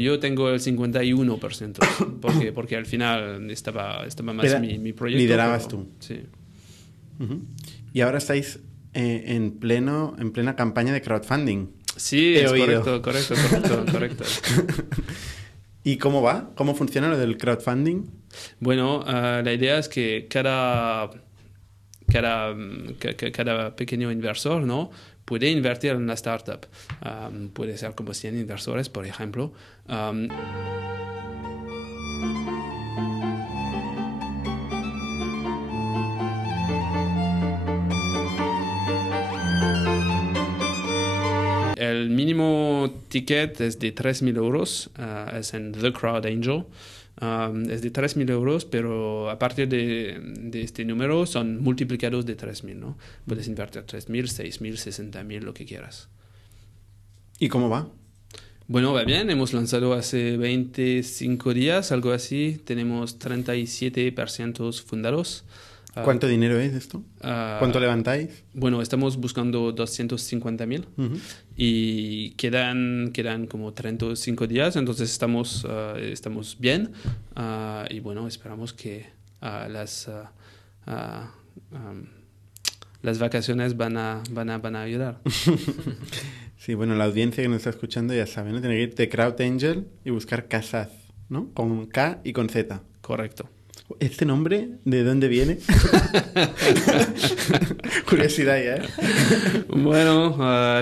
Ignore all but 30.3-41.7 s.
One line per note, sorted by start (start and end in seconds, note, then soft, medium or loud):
30.34 31.05 G2 medium
30.34 31.58 A#4 medium
30.34 31.15 G5 medium
30.66 30.74 A#4 soft
30.94 31.02 A#4 soft
31.16 31.84 D2 soft
31.16 31.24 G5 medium
31.43 31.53 A#4 soft
31.43 31.51 A#5 medium
31.68 31.79 A#4 soft
31.68 31.86 D6 medium
31.84 31.94 D#6 medium
31.95 32.60 D2 medium
31.95 32.33 D6 loud
32.21 32.29 A3 medium
32.21 32.30 F4 medium
32.35 32.40 C6 medium
32.46 32.55 A3 medium
32.46 32.55 F4 medium
32.46 32.72 A#5 medium
32.70 33.34 A2 medium
32.70 33.23 A5 medium
32.97 33.05 A3 medium
32.97 33.05 F4 medium
33.21 33.30 A3 medium
33.21 33.30 F4 medium
33.21 33.46 G5 medium
33.46 34.09 C#2 medium
33.46 33.86 A5 loud
33.71 33.79 A3 medium
33.71 33.80 G4 medium
33.84 33.95 A#5 medium
33.96 34.04 A3 medium
33.96 34.04 G4 medium
33.96 34.04 A5 medium
34.21 34.83 C#2 medium
34.21 34.29 A5 loud
34.44 34.54 A3 medium
34.44 34.54 G4 medium
34.44 34.52 C#6 loud
34.69 34.79 A3 medium
34.69 34.79 G4 medium
34.69 34.82 D6 medium
34.83 34.88 E6 medium
34.95 35.57 D2 medium
34.95 35.35 D6 loud
35.20 35.28 A3 medium
35.20 35.28 F4 medium
35.33 35.44 C6 medium
35.45 35.53 A3 medium
35.45 35.52 F4 medium
35.45 35.53 A#5 loud
35.69 36.31 A2 medium
35.69 36.17 A5 loud
35.94 36.03 A3 medium
35.94 36.02 F4 medium
36.18 36.28 A3 medium
36.18 36.27 F4 medium
36.18 36.46 G5 medium
36.44 37.05 F2 medium
36.44 36.52 A5 loud
36.50 36.58 G5 loud
36.57 36.82 A5 loud
36.68 36.76 D4 medium
36.68 36.76 A4 medium
36.80 36.92 A#5 medium
36.90 37.01 D4 medium
36.90 37.16 A5 loud
36.94 37.02 A4 medium
37.18 37.78 F2 medium
37.18 37.41 F5 loud
37.41 37.49 D4 medium
37.41 37.49 A4 medium
37.66 37.74 D4 medium
37.66 37.75 A4 medium
37.90 38.51 F#2 loud
37.90 38.24 D6 loud
38.14 38.22 D4 medium
38.14 38.22 A4 medium
38.27 38.40 C6 loud
38.38 38.46 D4 medium
38.38 38.47 A4 medium
38.38 38.64 A#5 loud
38.63 39.25 G2 medium
38.63 39.12 A5 loud
38.87 38.95 D4 medium
38.87 38.96 A#4 medium
39.11 39.19 D4 medium
39.11 39.20 A#4 medium
39.11 39.37 G5 loud
39.36 39.98 F2 loud
39.36 39.76 G6 loud
39.61 39.69 F4 medium
39.61 39.69 A4 medium
39.74 39.88 F6 loud
39.86 39.93 F4 medium
39.86 39.94 A4 medium
39.86 40.09 D#6 loud
40.10 40.72 F#2 loud
40.10 40.18 A5 loud
40.34 40.43 D4 medium
40.34 40.42 C5 medium
40.34 40.43 C6 loud
40.59 40.69 D4 medium
40.59 40.67 C5 medium
40.59 40.72 D6 loud
40.73 40.78 D#6 loud
40.85 41.62 G2 medium
40.85 41.63 D4 medium
40.85 41.20 A#4 medium
40.85 41.22 D6 loud
41.23 41.64 A4 medium
41.23 41.33 C6 loud
41.34 41.61 A#5 loud
41.59 41.74 C3 medium
41.59 41.74 D#4 medium
41.59 41.74 G4 medium
41.59 41.74 A5 loud